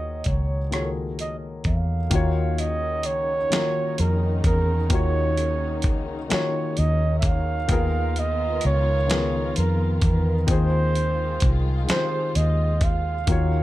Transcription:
Already playing: fingered electric bass D#2, grand piano D#3 A#3 F4 F#4 G#4 C#5, flugelhorn D#5
0.24 fingered electric bass C#2, flugelhorn C#5, kick, closed hi-hat
0.71 grand piano D#3 A#3 F4 F#4 G#4, flugelhorn C#5, cross-stick, closed hi-hat
0.76 grand piano A4
0.82 grand piano A#4
1.19 flugelhorn D#5, closed hi-hat
1.64 fingered electric bass E2, flugelhorn F5, kick, closed hi-hat
2.10 fingered electric bass D#2, string section C#3 D#3 D#4, grand piano D#3 A#3 F4 F#4, kick, closed hi-hat
2.15 grand piano C#5
2.58 flugelhorn D#5, closed hi-hat
3.03 fingered electric bass C#2, flugelhorn C#5, closed hi-hat
3.50 grand piano D#3 A#3 F4 F#4, snare, closed hi-hat
3.55 grand piano A#4
3.98 fingered electric bass F2, flugelhorn A#4, closed hi-hat
4.44 fingered electric bass E2, flugelhorn A#4, kick, closed hi-hat
4.89 fingered electric bass D#2, grand piano D#3 A#3 F4 F#4, flugelhorn C#5, kick, closed hi-hat
4.95 grand piano C#5
5.37 closed hi-hat
5.82 fingered electric bass C#2, kick, closed hi-hat
6.29 grand piano D#3 A#3 F4 F#4, flugelhorn C#5, muted fingered electric bass stroke, snare, closed hi-hat
6.34 grand piano C#5
6.77 fingered electric bass D#2, flugelhorn D#5, closed hi-hat
7.19 flugelhorn E5, kick, closed hi-hat
7.26 flugelhorn F5
7.68 fingered electric bass D#2, grand piano D#3 B3 F4 G#4, string section D#3 B3 F4 A#4, kick, closed hi-hat
7.73 grand piano A#4
8.16 flugelhorn D#5, closed hi-hat
8.61 fingered electric bass C#2, closed hi-hat
8.66 flugelhorn C#5
9.07 grand piano D#3 B3 F4 G#4, snare, closed hi-hat
9.12 grand piano A#4
9.56 fingered electric bass F2, flugelhorn A#4, closed hi-hat
10.02 fingered electric bass E2, flugelhorn A#4, kick, closed hi-hat
10.47 fingered electric bass D#2, grand piano D#3 C4 F4 G#4, string section G#3 F4, flugelhorn C5, kick, closed hi-hat
10.52 grand piano C5
10.95 closed hi-hat
11.40 fingered electric bass C2, kick, closed hi-hat
11.87 grand piano D#3 C4 F4 G4, flugelhorn C5, snare, closed hi-hat
11.92 grand piano C5
11.97 grand piano G#4
12.35 fingered electric bass D#2, flugelhorn D#5, closed hi-hat
12.81 flugelhorn F5, kick, closed hi-hat
13.27 fingered electric bass D#2, string section C#3 D#3 D#4, grand piano D#3 A#3 F4 F#4, kick, closed hi-hat
13.32 grand piano C#5

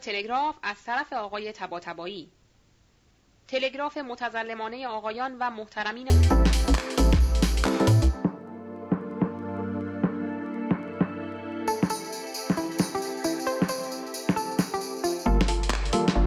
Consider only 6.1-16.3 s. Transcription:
Already playing: fm bass E2, string machine C4 E4 G4 A4
6.23 closed hi-hat, tambourine
6.30 fm bass A1, synth stab G3 C4 E4 A4, tambourine
6.45 snare, closed hi-hat, tambourine
6.53 open hi-hat, tambourine
6.67 fm bass A1, closed hi-hat, tambourine
6.75 clap, tambourine
6.90 closed hi-hat, tambourine
6.98 fm bass A1, synth stab G3 C4 E4 A4, open hi-hat, tambourine
7.13 kick, snare, closed hi-hat
7.20 tambourine
7.35 closed hi-hat, tambourine
7.42 snare, open hi-hat, tambourine
7.57 closed hi-hat, tambourine
7.64 synth stab G3 C4 E4 A4, clap, tambourine
7.80 synth stab G3 C4 E4 A4, closed hi-hat, tambourine
7.87 fm bass A2, open hi-hat, tambourine
8.02 fm bass C2, closed hi-hat, tambourine
8.10 string machine G2 A#3 D4 F4 A4
8.25 snare
8.92 snare
9.21 snare
9.89 string machine E4
10.04 snare
10.71 snare
11.01 snare
11.68 string machine C4 G4, synth pluck A4, tambourine
11.83 snare, tambourine
11.90 synth pluck A4, tambourine
12.04 tambourine
12.12 tambourine
12.27 tambourine
12.34 tambourine
12.49 snare, tambourine
12.57 synth pluck E4, tambourine
12.71 tambourine
12.78 snare, tambourine
12.95 synth pluck G4, tambourine
13.02 tambourine
13.17 tambourine
13.24 synth pluck E4, tambourine
13.40 tambourine
13.47 synth pluck C5, tambourine
13.62 snare, tambourine
13.69 synth pluck C5, tambourine
13.83 tambourine
13.92 tambourine
14.06 tambourine
14.14 tambourine
14.29 snare, tambourine
14.36 synth pluck A4, tambourine
14.51 tambourine
14.59 snare, tambourine
14.74 synth pluck G4, tambourine
14.81 tambourine
14.96 tambourine
15.04 synth pluck F4, tambourine
15.19 tambourine
15.26 fm bass G1, synth stab G3 A#3 F4 A4, synth pluck F4 A4, string machine A4 A#4 D5 F5, riser
15.41 snare, closed hi-hat
15.48 synth pluck F4 A4, open hi-hat
15.63 closed hi-hat
15.71 clap
15.85 closed hi-hat
15.93 synth stab G3 A#3 F4 A4, open hi-hat
16.08 snare, closed hi-hat
16.15 fm bass G1, synth pluck D4 F4

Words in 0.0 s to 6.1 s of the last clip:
تلگراف از طرف آقای تباتبایی. تلگراف متظلمانه آقایان و محترمین